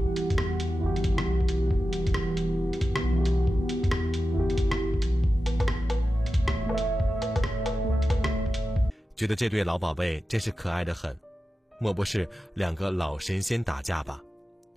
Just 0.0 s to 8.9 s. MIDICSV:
0, 0, Header, 1, 5, 480
1, 0, Start_track
1, 0, Tempo, 441176
1, 1855, Time_signature, 4, 2, 24, 8
1, 9685, End_track
2, 0, Start_track
2, 0, Title_t, "Synth keys"
2, 0, Program_c, 0, 88
2, 0, Note_on_c, 0, 52, 82
2, 0, Note_on_c, 0, 64, 80
2, 0, Note_on_c, 0, 66, 80
2, 0, Note_on_c, 0, 67, 95
2, 838, Note_off_c, 0, 52, 0
2, 851, Note_on_c, 0, 52, 89
2, 864, Note_off_c, 0, 64, 0
2, 877, Note_on_c, 0, 64, 83
2, 882, Note_off_c, 0, 66, 0
2, 897, Note_off_c, 0, 67, 0
2, 905, Note_on_c, 0, 66, 85
2, 935, Note_on_c, 0, 67, 104
2, 3390, Note_off_c, 0, 52, 0
2, 3403, Note_off_c, 0, 64, 0
2, 3403, Note_on_c, 0, 52, 91
2, 3417, Note_off_c, 0, 66, 0
2, 3432, Note_off_c, 0, 67, 0
2, 3434, Note_on_c, 0, 64, 80
2, 3458, Note_on_c, 0, 66, 81
2, 3488, Note_on_c, 0, 67, 95
2, 4684, Note_off_c, 0, 52, 0
2, 4697, Note_on_c, 0, 52, 94
2, 4706, Note_off_c, 0, 64, 0
2, 4719, Note_off_c, 0, 66, 0
2, 4723, Note_on_c, 0, 64, 86
2, 4733, Note_off_c, 0, 67, 0
2, 4753, Note_on_c, 0, 66, 81
2, 4781, Note_on_c, 0, 67, 98
2, 5319, Note_off_c, 0, 52, 0
2, 5332, Note_off_c, 0, 64, 0
2, 5347, Note_off_c, 0, 66, 0
2, 5361, Note_off_c, 0, 67, 0
2, 7251, Note_on_c, 0, 57, 87
2, 7278, Note_on_c, 0, 69, 82
2, 7307, Note_on_c, 0, 73, 83
2, 7334, Note_on_c, 0, 76, 94
2, 8520, Note_off_c, 0, 57, 0
2, 8533, Note_on_c, 0, 57, 91
2, 8546, Note_off_c, 0, 69, 0
2, 8559, Note_on_c, 0, 69, 83
2, 8563, Note_off_c, 0, 73, 0
2, 8577, Note_off_c, 0, 76, 0
2, 8592, Note_on_c, 0, 73, 83
2, 8620, Note_on_c, 0, 76, 102
2, 9504, Note_off_c, 0, 57, 0
2, 9517, Note_off_c, 0, 69, 0
2, 9533, Note_off_c, 0, 73, 0
2, 9547, Note_off_c, 0, 76, 0
2, 9685, End_track
3, 0, Start_track
3, 0, Title_t, "Ambient pad"
3, 0, Program_c, 1, 92
3, 0, Note_on_c, 1, 52, 68
3, 0, Note_on_c, 1, 55, 68
3, 0, Note_on_c, 1, 59, 86
3, 0, Note_on_c, 1, 78, 86
3, 5690, Note_off_c, 1, 52, 0
3, 5691, Note_on_c, 1, 45, 84
3, 6026, Note_on_c, 1, 73, 94
3, 6079, Note_on_c, 1, 76, 91
3, 6372, Note_off_c, 1, 59, 0
3, 6415, Note_on_c, 1, 57, 89
3, 6544, Note_off_c, 1, 55, 0
3, 6657, Note_off_c, 1, 78, 0
3, 9533, Note_off_c, 1, 45, 0
3, 9533, Note_on_c, 1, 47, 76
3, 9543, Note_off_c, 1, 57, 0
3, 9544, Note_off_c, 1, 73, 0
3, 9685, Note_off_c, 1, 47, 0
3, 9685, Note_off_c, 1, 76, 0
3, 9685, End_track
4, 0, Start_track
4, 0, Title_t, "Sub bass"
4, 0, Program_c, 2, 38
4, 330, Note_on_c, 2, 40, 77
4, 884, Note_off_c, 2, 40, 0
4, 896, Note_on_c, 2, 31, 79
4, 1364, Note_off_c, 2, 31, 0
4, 1374, Note_on_c, 2, 35, 101
4, 1843, Note_off_c, 2, 35, 0
4, 1858, Note_on_c, 2, 28, 94
4, 2951, Note_off_c, 2, 28, 0
4, 3057, Note_on_c, 2, 31, 91
4, 3282, Note_off_c, 2, 31, 0
4, 3296, Note_on_c, 2, 35, 91
4, 3910, Note_off_c, 2, 35, 0
4, 4176, Note_on_c, 2, 40, 80
4, 4727, Note_off_c, 2, 40, 0
4, 4740, Note_on_c, 2, 31, 80
4, 5459, Note_on_c, 2, 35, 100
4, 5475, Note_off_c, 2, 31, 0
4, 5683, Note_off_c, 2, 35, 0
4, 5697, Note_on_c, 2, 33, 98
4, 6790, Note_off_c, 2, 33, 0
4, 6897, Note_on_c, 2, 37, 95
4, 7122, Note_off_c, 2, 37, 0
4, 7136, Note_on_c, 2, 28, 90
4, 7750, Note_off_c, 2, 28, 0
4, 8008, Note_on_c, 2, 28, 78
4, 8563, Note_off_c, 2, 28, 0
4, 8579, Note_on_c, 2, 37, 79
4, 9046, Note_off_c, 2, 37, 0
4, 9064, Note_on_c, 2, 28, 101
4, 9525, Note_off_c, 2, 28, 0
4, 9532, Note_on_c, 2, 35, 101
4, 9685, Note_off_c, 2, 35, 0
4, 9685, End_track
5, 0, Start_track
5, 0, Title_t, "Drums"
5, 177, Note_on_c, 9, 42, 52
5, 286, Note_off_c, 9, 42, 0
5, 328, Note_on_c, 9, 36, 95
5, 330, Note_on_c, 9, 42, 31
5, 413, Note_on_c, 9, 37, 98
5, 437, Note_off_c, 9, 36, 0
5, 439, Note_off_c, 9, 42, 0
5, 522, Note_off_c, 9, 37, 0
5, 651, Note_on_c, 9, 42, 56
5, 760, Note_off_c, 9, 42, 0
5, 1047, Note_on_c, 9, 42, 30
5, 1133, Note_off_c, 9, 42, 0
5, 1133, Note_on_c, 9, 42, 54
5, 1135, Note_on_c, 9, 36, 101
5, 1242, Note_off_c, 9, 42, 0
5, 1244, Note_off_c, 9, 36, 0
5, 1285, Note_on_c, 9, 37, 103
5, 1394, Note_off_c, 9, 37, 0
5, 1529, Note_on_c, 9, 36, 60
5, 1615, Note_on_c, 9, 42, 53
5, 1638, Note_off_c, 9, 36, 0
5, 1724, Note_off_c, 9, 42, 0
5, 1856, Note_on_c, 9, 36, 118
5, 1965, Note_off_c, 9, 36, 0
5, 2097, Note_on_c, 9, 42, 52
5, 2205, Note_off_c, 9, 42, 0
5, 2248, Note_on_c, 9, 42, 30
5, 2252, Note_on_c, 9, 36, 97
5, 2332, Note_on_c, 9, 37, 99
5, 2357, Note_off_c, 9, 42, 0
5, 2361, Note_off_c, 9, 36, 0
5, 2441, Note_off_c, 9, 37, 0
5, 2579, Note_on_c, 9, 42, 51
5, 2687, Note_off_c, 9, 42, 0
5, 2972, Note_on_c, 9, 42, 29
5, 3059, Note_on_c, 9, 36, 105
5, 3060, Note_off_c, 9, 42, 0
5, 3060, Note_on_c, 9, 42, 52
5, 3168, Note_off_c, 9, 36, 0
5, 3169, Note_off_c, 9, 42, 0
5, 3215, Note_on_c, 9, 37, 104
5, 3324, Note_off_c, 9, 37, 0
5, 3541, Note_on_c, 9, 42, 53
5, 3650, Note_off_c, 9, 42, 0
5, 3779, Note_on_c, 9, 36, 111
5, 3888, Note_off_c, 9, 36, 0
5, 4018, Note_on_c, 9, 42, 51
5, 4127, Note_off_c, 9, 42, 0
5, 4172, Note_on_c, 9, 36, 95
5, 4177, Note_on_c, 9, 42, 28
5, 4259, Note_on_c, 9, 37, 103
5, 4281, Note_off_c, 9, 36, 0
5, 4285, Note_off_c, 9, 42, 0
5, 4367, Note_off_c, 9, 37, 0
5, 4501, Note_on_c, 9, 42, 49
5, 4610, Note_off_c, 9, 42, 0
5, 4894, Note_on_c, 9, 42, 28
5, 4978, Note_off_c, 9, 42, 0
5, 4978, Note_on_c, 9, 36, 100
5, 4978, Note_on_c, 9, 42, 49
5, 5087, Note_off_c, 9, 36, 0
5, 5087, Note_off_c, 9, 42, 0
5, 5129, Note_on_c, 9, 37, 101
5, 5238, Note_off_c, 9, 37, 0
5, 5371, Note_on_c, 9, 36, 57
5, 5460, Note_on_c, 9, 42, 53
5, 5480, Note_off_c, 9, 36, 0
5, 5569, Note_off_c, 9, 42, 0
5, 5697, Note_on_c, 9, 36, 107
5, 5806, Note_off_c, 9, 36, 0
5, 5942, Note_on_c, 9, 42, 51
5, 5942, Note_on_c, 9, 77, 33
5, 6051, Note_off_c, 9, 42, 0
5, 6051, Note_off_c, 9, 77, 0
5, 6091, Note_on_c, 9, 36, 94
5, 6094, Note_on_c, 9, 42, 27
5, 6094, Note_on_c, 9, 77, 62
5, 6178, Note_on_c, 9, 37, 94
5, 6199, Note_off_c, 9, 36, 0
5, 6202, Note_off_c, 9, 42, 0
5, 6202, Note_off_c, 9, 77, 0
5, 6286, Note_off_c, 9, 37, 0
5, 6417, Note_on_c, 9, 42, 47
5, 6417, Note_on_c, 9, 77, 57
5, 6526, Note_off_c, 9, 42, 0
5, 6526, Note_off_c, 9, 77, 0
5, 6814, Note_on_c, 9, 42, 27
5, 6894, Note_on_c, 9, 36, 98
5, 6899, Note_off_c, 9, 42, 0
5, 6899, Note_on_c, 9, 42, 49
5, 7003, Note_off_c, 9, 36, 0
5, 7007, Note_off_c, 9, 42, 0
5, 7046, Note_on_c, 9, 37, 97
5, 7155, Note_off_c, 9, 37, 0
5, 7283, Note_on_c, 9, 77, 46
5, 7373, Note_on_c, 9, 42, 52
5, 7392, Note_off_c, 9, 77, 0
5, 7482, Note_off_c, 9, 42, 0
5, 7613, Note_on_c, 9, 36, 104
5, 7722, Note_off_c, 9, 36, 0
5, 7853, Note_on_c, 9, 42, 47
5, 7853, Note_on_c, 9, 77, 35
5, 7962, Note_off_c, 9, 42, 0
5, 7962, Note_off_c, 9, 77, 0
5, 8005, Note_on_c, 9, 42, 29
5, 8005, Note_on_c, 9, 77, 61
5, 8007, Note_on_c, 9, 36, 92
5, 8090, Note_on_c, 9, 37, 92
5, 8114, Note_off_c, 9, 42, 0
5, 8114, Note_off_c, 9, 77, 0
5, 8116, Note_off_c, 9, 36, 0
5, 8199, Note_off_c, 9, 37, 0
5, 8332, Note_on_c, 9, 42, 49
5, 8332, Note_on_c, 9, 77, 60
5, 8441, Note_off_c, 9, 42, 0
5, 8441, Note_off_c, 9, 77, 0
5, 8729, Note_on_c, 9, 42, 28
5, 8812, Note_on_c, 9, 36, 97
5, 8814, Note_off_c, 9, 42, 0
5, 8814, Note_on_c, 9, 42, 48
5, 8814, Note_on_c, 9, 77, 56
5, 8921, Note_off_c, 9, 36, 0
5, 8923, Note_off_c, 9, 42, 0
5, 8923, Note_off_c, 9, 77, 0
5, 8968, Note_on_c, 9, 37, 98
5, 9077, Note_off_c, 9, 37, 0
5, 9207, Note_on_c, 9, 36, 54
5, 9293, Note_on_c, 9, 42, 52
5, 9316, Note_off_c, 9, 36, 0
5, 9402, Note_off_c, 9, 42, 0
5, 9533, Note_on_c, 9, 36, 111
5, 9641, Note_off_c, 9, 36, 0
5, 9685, End_track
0, 0, End_of_file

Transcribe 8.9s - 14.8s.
觉得这对老宝贝真是可爱的很，莫不是两个老神仙打架吧？